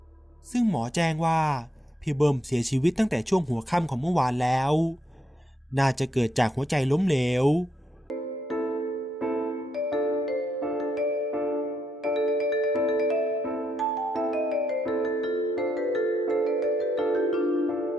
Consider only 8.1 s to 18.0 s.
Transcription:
<<
  \new Staff \with { instrumentName = "Marimba" } { \time 4/4 \key d \dorian \tempo 4 = 170 c''4 a'2. | r8 d''8 a'4 c''4. a'8 | d''2 r4 \tuplet 3/2 { d''8 a'8 d''8 } | \tuplet 3/2 { d''8 a'8 d''8 d''8 a'8 d''8 } e''4 r4 |
a''8 g''8 e''8 dis''8 d''8 c''8 a'8 a'8 | <f' a'>4 <a' c''>8 <g' b'>8 <f' a'>4 <a' c''>8 <b' d''>8 | <a' d''>8 <g' b'>8 <f' a'>8 <e' g'>8 <d' f'>4. r8 | }
  \new Staff \with { instrumentName = "Upright piano" } { \time 4/4 \key d \dorian r4 <c' e' a'>8 r4. <c' e' a'>8 r8 | r4 <d' f' a'>8 r4. <d' f' a'>8 r8 | r4 <d' f' a'>8 r4. <d' f' a'>8 r8 | r4 <c' e' a'>8 r4. <c' e' a'>8 r8 |
r4 <c' e' a'>8 r4. <c' e' a'>8 r8 | r4 <d' f' a'>8 r4. <d' f' a'>8 r8 | r4 <d' f' a'>8 r4. <d' f' a'>8 r8 | }
>>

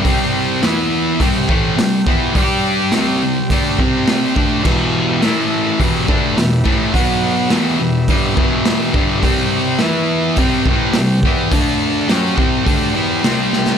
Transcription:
<<
  \new Staff \with { instrumentName = "Transistor combo organ" } { \time 4/4 \key c \lydian \tempo 4 = 105 <g' c'' g''>4 <e' b' e''>4 <g' c'' g''>2 | <g' d'' g''>4 <g' c'' g''>2. | <g' b' e''>4 <e' a' e''>4 <g' b' e''>2 | <fis' b' fis''>4 <g' b' e''>2. |
<g' c'' g''>4 <e' b' e''>4 <g' c'' g''>2 | <a' d'' a''>4 <g' c'' g''>2. | }
  \new Staff \with { instrumentName = "Distorted electric guitar" } { \clef bass \time 4/4 \key c \lydian <c g c'>4 <e b e'>4 <c g c'>8 <a, e a>8 <c g>8 <e b e'>8 | <g d' g'>4 <c g c'>8 <c g>8 <d a d'>8 <c g c'>4 <d a d'>8 | <e, b, e>4 <a, e a>4 <e, b, e>8 <d a d'>8 <e, b,>8 <a, e a>8 | <b, fis b>4 <e, b, e>8 <e, b,>8 <g, d g>8 <e, b, e>4 <g, d g>8 |
<c g c'>4 <e b e'>4 <c g c'>8 <a, e a>8 <c g>8 <e b e'>8 | <d a d'>4 <fis cis' fis'>8 <c g c'>8 <d a d'>8 <e b e'>8 <c g c'>4 | }
  \new DrumStaff \with { instrumentName = "Drums" } \drummode { \time 4/4 <hho bd>4 <hho sn>4 <hho bd>8 bd8 <hho sn>8 bd8 | <hho bd>4 <hho sn>4 <hho bd>8 bd8 <hho sn>8 bd8 | <cymc bd>4 <hho sn>4 <hho bd>8 bd8 <hho sn>8 bd8 | <hho bd>4 <hho sn>4 <hho bd>8 bd8 <hho sn>8 bd8 |
<hho bd>4 <hho sn>4 <hho bd>8 bd8 <hho sn>8 bd8 | <hho bd>4 <hho sn>8 bd8 <hho bd>4 <hho sn>8 sn16 sn16 | }
>>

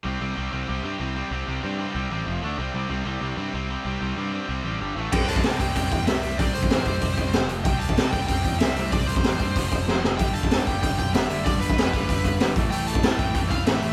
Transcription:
<<
  \new Staff \with { instrumentName = "Lead electric guitar" } { \time 4/4 \key c \major \tempo 4 = 190 r1 | r1 | r1 | r1 |
g''8 a''4 g''8 g''8 g''8 e''4 | d''8 c''2. r8 | g''8 a''4 g''8 g''8 g''8 e''4 | d''8 c''2. r8 |
g''8 a''4 g''8 g''8 g''8 e''4 | d''8 b'2. r8 | g''8 a''4 g''8 g''8 f''8 e''4 | }
  \new Staff \with { instrumentName = "Overdriven electric guitar" } { \clef bass \time 4/4 \key c \major <c g c'>8 <c g c'>8 <c g c'>8 <c g c'>8 <c g c'>8 <c g c'>8 <c g c'>8 <c g c'>8 | <c g c'>8 <c g c'>8 <c g c'>8 <c g c'>8 <c g c'>8 <c g c'>8 <f, c f>8 <d a d'>8 | <c g c'>8 <c g c'>8 <c g c'>8 <c g c'>8 <c g c'>8 <c g c'>8 <c g c'>8 <c g c'>8 | <c g c'>8 <c g c'>8 <c g c'>8 <c g c'>8 <c g c'>8 <c g c'>8 <g, d g>8 <a, e a>8 |
<c g c'>4 <c g c'>8 <c g c'>8 <c g c'>4 <c g c'>8 <c g c'>8 | <c g c'>4 <c g c'>8 <c g c'>8 <c g c'>4 <f, c f>8 <f, c f>8 | <c g c'>4 <c g c'>8 <c g c'>8 <c g c'>4 <c g c'>8 <c g c'>8 | <c g c'>4 <c g c'>8 <c g c'>8 <f, c f>4 <f, c f>8 <f, c f>8 |
<g, d g>4 <g, d g>8 <g, d g>8 <g, d g>4 <g, d g>8 <g, d g>8 | <g, d g>4 <g, d g>8 <g, d g>8 <g, d g>4 <g, d g>8 <a, e a>8 | <a, e a>4 <a, e a>8 <a, e a>8 <a, e a>4 <a, e a>8 <a, e a>8 | }
  \new Staff \with { instrumentName = "Overdriven electric guitar" } { \clef bass \time 4/4 \key c \major <c g c'>8 <c g c'>8 <c g c'>8 <c g c'>8 <c g c'>8 <c g c'>8 <c g c'>8 <c g c'>8 | <c g c'>8 <c g c'>8 <c g c'>8 <c g c'>8 <c g c'>8 <c g c'>8 <f, c f>8 <d a d'>8 | <c g c'>8 <c g c'>8 <c g c'>8 <c g c'>8 <c g c'>8 <c g c'>8 <c g c'>8 <c g c'>8 | <c g c'>8 <c g c'>8 <c g c'>8 <c g c'>8 <c g c'>8 <c g c'>8 <g, d g>8 <a, e a>8 |
<c g c'>4 <c g c'>8 <c g c'>8 <c g c'>4 <c g c'>8 <c g c'>8 | <c g c'>4 <c g c'>8 <c g c'>8 <c g c'>4 <f, c f>8 <f, c f>8 | <c g c'>4 <c g c'>8 <c g c'>8 <c g c'>4 <c g c'>8 <c g c'>8 | <c g c'>4 <c g c'>8 <c g c'>8 <f, c f>4 <f, c f>8 <f, c f>8 |
<g, d g>4 <g, d g>8 <g, d g>8 <g, d g>4 <g, d g>8 <g, d g>8 | <g, d g>4 <g, d g>8 <g, d g>8 <g, d g>4 <g, d g>8 <a, e a>8 | <a, e a>4 <a, e a>8 <a, e a>8 <a, e a>4 <a, e a>8 <a, e a>8 | }
  \new Staff \with { instrumentName = "Picked electric bass" } { \clef bass \time 4/4 \key c \major c,8 c,8 c,8 c,8 c,8 g,8 c,4 | c,8 c,8 g,4 c,8 a,,8 f,,8 d,8 | c,8 c,8 c,8 c,8 c,8 g,8 c,4 | c,8 c,8 g,4 c,8 a,,8 g,,8 a,,8 |
c,4 c8 c,8 c,8 e,8 c,8 c,8 | c,8 c,8 a,,8 c,8 c,8 c,8 f,,8 f,,8 | c,4 c8 c,8 c,8 e,8 c,8 c,8 | c,8 c,8 a,,8 g,8 f,,8 f,,8 f,,8 f,,8 |
g,,4 g,8 g,,8 g,,8 b,,8 g,,8 g,,8 | g,,8 g,,8 f,,8 g,,8 g,,8 g,,8 g,,8 a,,8 | a,,4 a,8 a,,8 a,,8 c,8 a,,8 a,,8 | }
  \new DrumStaff \with { instrumentName = "Drums" } \drummode { \time 4/4 r4 r4 r4 r4 | r4 r4 r4 r4 | r4 r4 r4 r4 | r4 r4 r4 r4 |
<cymc bd>8 hho16 bd16 <hho sn>8 <hho bd>8 <hho bd>8 <hho bd>8 <hho sn>8 hho8 | <hho bd>8 hho16 bd16 <hho sn>8 <hho bd>8 <hho bd>8 <hho bd>8 <hho sn>8 hho8 | <hho bd>8 hho16 bd16 <hho sn>8 <hho bd>8 <hho bd>8 <hho bd>8 <hho sn>8 hho8 | <hho bd>8 hho16 bd16 <hho sn>8 <hho bd>8 <hho bd>8 <hho bd>8 sn8 sn8 |
<hho bd>8 hho16 bd16 <hho sn>8 <hho bd>8 <hho bd>8 <hho bd>8 <hho sn>8 hho8 | <hho bd>8 hho16 bd16 <hho sn>8 <hho bd>8 <hho bd>8 <hho bd>8 <hho sn>8 <hho bd>8 | hho8 hho16 bd16 <hho sn>8 <hho bd>8 <hho bd>8 <hho bd>8 <hho sn>8 hho8 | }
>>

